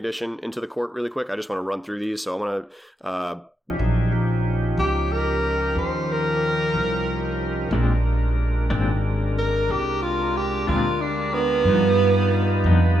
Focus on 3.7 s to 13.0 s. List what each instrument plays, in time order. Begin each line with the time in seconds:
3.79 upright bass A#1, tonewheel organ F#3 D4 E4 G#4
4.12 tonewheel organ F3 C#4 D#4 G4
4.77 upright bass C#2, tenor saxophone G4
5.12 tenor saxophone A#4
5.75 upright bass D#2, tenor saxophone C5
6.12 tenor saxophone A#4
6.74 upright bass C2
7.71 upright bass A#1, clean electric guitar A#2 G#3 C4 D4, tonewheel organ G#3 D4 A#4
8.70 upright bass G#1, clean electric guitar A#2 G#3 C4 D4
9.39 tenor saxophone A#4
9.69 upright bass C2, tenor saxophone G4
10.02 tenor saxophone F4
10.37 tenor saxophone G4
10.67 upright bass D2, clean electric guitar A#2 G#3 C4 D4, tenor saxophone F4
11.01 tenor saxophone D4
11.34 tenor saxophone B3
11.65 upright bass G2, clean electric guitar G2 F3 B3, tonewheel organ G3 F4 B4
11.69 clean electric guitar D#4, tonewheel organ D#4
12.64 upright bass F2, clean electric guitar G2 F3 B3 D#4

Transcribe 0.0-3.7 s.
edition into the court really quick. I just want to run through these. So I want to uh,